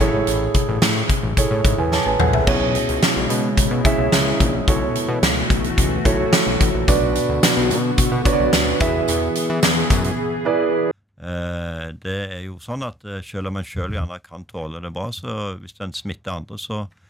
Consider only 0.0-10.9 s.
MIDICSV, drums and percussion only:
0, 0, Header, 1, 2, 480
1, 0, Start_track
1, 0, Tempo, 550459
1, 239, Time_signature, 4, 2, 24, 8
1, 9518, End_track
2, 0, Start_track
2, 0, Title_t, "Drums"
2, 0, Note_on_c, 9, 36, 98
2, 0, Note_on_c, 9, 42, 74
2, 83, Note_off_c, 9, 42, 0
2, 85, Note_off_c, 9, 36, 0
2, 235, Note_on_c, 9, 42, 86
2, 322, Note_off_c, 9, 42, 0
2, 473, Note_on_c, 9, 42, 73
2, 477, Note_on_c, 9, 36, 85
2, 560, Note_off_c, 9, 42, 0
2, 564, Note_off_c, 9, 36, 0
2, 713, Note_on_c, 9, 42, 73
2, 714, Note_on_c, 9, 38, 108
2, 800, Note_off_c, 9, 42, 0
2, 801, Note_off_c, 9, 38, 0
2, 954, Note_on_c, 9, 42, 64
2, 955, Note_on_c, 9, 36, 88
2, 1041, Note_off_c, 9, 42, 0
2, 1042, Note_off_c, 9, 36, 0
2, 1194, Note_on_c, 9, 42, 91
2, 1196, Note_on_c, 9, 36, 84
2, 1282, Note_off_c, 9, 42, 0
2, 1283, Note_off_c, 9, 36, 0
2, 1435, Note_on_c, 9, 36, 98
2, 1435, Note_on_c, 9, 42, 66
2, 1522, Note_off_c, 9, 36, 0
2, 1522, Note_off_c, 9, 42, 0
2, 1675, Note_on_c, 9, 38, 46
2, 1762, Note_off_c, 9, 38, 0
2, 1915, Note_on_c, 9, 45, 78
2, 2002, Note_off_c, 9, 45, 0
2, 2036, Note_on_c, 9, 43, 76
2, 2123, Note_off_c, 9, 43, 0
2, 2155, Note_on_c, 9, 49, 83
2, 2156, Note_on_c, 9, 36, 109
2, 2243, Note_off_c, 9, 36, 0
2, 2243, Note_off_c, 9, 49, 0
2, 2396, Note_on_c, 9, 42, 70
2, 2484, Note_off_c, 9, 42, 0
2, 2518, Note_on_c, 9, 42, 50
2, 2605, Note_off_c, 9, 42, 0
2, 2637, Note_on_c, 9, 42, 73
2, 2639, Note_on_c, 9, 38, 107
2, 2724, Note_off_c, 9, 42, 0
2, 2726, Note_off_c, 9, 38, 0
2, 2877, Note_on_c, 9, 42, 69
2, 2964, Note_off_c, 9, 42, 0
2, 3117, Note_on_c, 9, 36, 89
2, 3117, Note_on_c, 9, 42, 94
2, 3204, Note_off_c, 9, 36, 0
2, 3204, Note_off_c, 9, 42, 0
2, 3357, Note_on_c, 9, 36, 98
2, 3359, Note_on_c, 9, 42, 65
2, 3444, Note_off_c, 9, 36, 0
2, 3446, Note_off_c, 9, 42, 0
2, 3596, Note_on_c, 9, 38, 101
2, 3600, Note_on_c, 9, 42, 80
2, 3684, Note_off_c, 9, 38, 0
2, 3687, Note_off_c, 9, 42, 0
2, 3839, Note_on_c, 9, 42, 82
2, 3840, Note_on_c, 9, 36, 86
2, 3926, Note_off_c, 9, 42, 0
2, 3927, Note_off_c, 9, 36, 0
2, 4079, Note_on_c, 9, 36, 109
2, 4081, Note_on_c, 9, 42, 86
2, 4166, Note_off_c, 9, 36, 0
2, 4169, Note_off_c, 9, 42, 0
2, 4320, Note_on_c, 9, 42, 71
2, 4407, Note_off_c, 9, 42, 0
2, 4558, Note_on_c, 9, 42, 73
2, 4560, Note_on_c, 9, 38, 105
2, 4645, Note_off_c, 9, 42, 0
2, 4647, Note_off_c, 9, 38, 0
2, 4798, Note_on_c, 9, 36, 94
2, 4800, Note_on_c, 9, 42, 67
2, 4885, Note_off_c, 9, 36, 0
2, 4887, Note_off_c, 9, 42, 0
2, 4920, Note_on_c, 9, 42, 50
2, 5007, Note_off_c, 9, 42, 0
2, 5038, Note_on_c, 9, 42, 96
2, 5039, Note_on_c, 9, 36, 94
2, 5126, Note_off_c, 9, 36, 0
2, 5126, Note_off_c, 9, 42, 0
2, 5279, Note_on_c, 9, 36, 93
2, 5281, Note_on_c, 9, 42, 67
2, 5366, Note_off_c, 9, 36, 0
2, 5368, Note_off_c, 9, 42, 0
2, 5517, Note_on_c, 9, 38, 113
2, 5521, Note_on_c, 9, 42, 82
2, 5604, Note_off_c, 9, 38, 0
2, 5608, Note_off_c, 9, 42, 0
2, 5759, Note_on_c, 9, 42, 84
2, 5761, Note_on_c, 9, 36, 91
2, 5846, Note_off_c, 9, 42, 0
2, 5848, Note_off_c, 9, 36, 0
2, 5998, Note_on_c, 9, 54, 49
2, 6000, Note_on_c, 9, 36, 102
2, 6001, Note_on_c, 9, 42, 84
2, 6085, Note_off_c, 9, 54, 0
2, 6087, Note_off_c, 9, 36, 0
2, 6088, Note_off_c, 9, 42, 0
2, 6238, Note_on_c, 9, 42, 72
2, 6241, Note_on_c, 9, 54, 42
2, 6325, Note_off_c, 9, 42, 0
2, 6328, Note_off_c, 9, 54, 0
2, 6478, Note_on_c, 9, 42, 76
2, 6479, Note_on_c, 9, 54, 80
2, 6480, Note_on_c, 9, 38, 110
2, 6565, Note_off_c, 9, 42, 0
2, 6566, Note_off_c, 9, 54, 0
2, 6567, Note_off_c, 9, 38, 0
2, 6719, Note_on_c, 9, 54, 49
2, 6722, Note_on_c, 9, 42, 70
2, 6806, Note_off_c, 9, 54, 0
2, 6809, Note_off_c, 9, 42, 0
2, 6957, Note_on_c, 9, 42, 95
2, 6957, Note_on_c, 9, 54, 48
2, 6959, Note_on_c, 9, 36, 89
2, 7044, Note_off_c, 9, 54, 0
2, 7045, Note_off_c, 9, 42, 0
2, 7046, Note_off_c, 9, 36, 0
2, 7195, Note_on_c, 9, 54, 39
2, 7198, Note_on_c, 9, 36, 98
2, 7201, Note_on_c, 9, 42, 67
2, 7282, Note_off_c, 9, 54, 0
2, 7285, Note_off_c, 9, 36, 0
2, 7288, Note_off_c, 9, 42, 0
2, 7437, Note_on_c, 9, 38, 107
2, 7437, Note_on_c, 9, 54, 75
2, 7441, Note_on_c, 9, 42, 82
2, 7524, Note_off_c, 9, 38, 0
2, 7524, Note_off_c, 9, 54, 0
2, 7528, Note_off_c, 9, 42, 0
2, 7675, Note_on_c, 9, 54, 52
2, 7679, Note_on_c, 9, 36, 105
2, 7680, Note_on_c, 9, 42, 87
2, 7762, Note_off_c, 9, 54, 0
2, 7766, Note_off_c, 9, 36, 0
2, 7767, Note_off_c, 9, 42, 0
2, 7915, Note_on_c, 9, 54, 46
2, 7920, Note_on_c, 9, 42, 91
2, 8002, Note_off_c, 9, 54, 0
2, 8007, Note_off_c, 9, 42, 0
2, 8156, Note_on_c, 9, 42, 78
2, 8159, Note_on_c, 9, 54, 43
2, 8243, Note_off_c, 9, 42, 0
2, 8247, Note_off_c, 9, 54, 0
2, 8394, Note_on_c, 9, 42, 75
2, 8394, Note_on_c, 9, 54, 74
2, 8396, Note_on_c, 9, 38, 114
2, 8481, Note_off_c, 9, 42, 0
2, 8481, Note_off_c, 9, 54, 0
2, 8483, Note_off_c, 9, 38, 0
2, 8635, Note_on_c, 9, 54, 49
2, 8636, Note_on_c, 9, 36, 98
2, 8637, Note_on_c, 9, 42, 73
2, 8722, Note_off_c, 9, 54, 0
2, 8723, Note_off_c, 9, 36, 0
2, 8725, Note_off_c, 9, 42, 0
2, 8757, Note_on_c, 9, 42, 49
2, 8845, Note_off_c, 9, 42, 0
2, 9518, End_track
0, 0, End_of_file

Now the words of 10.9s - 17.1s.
eh, det er jo sånn at eh, selv om en selv gjerne kan tåle det bra, så hvis en smitter andre, så,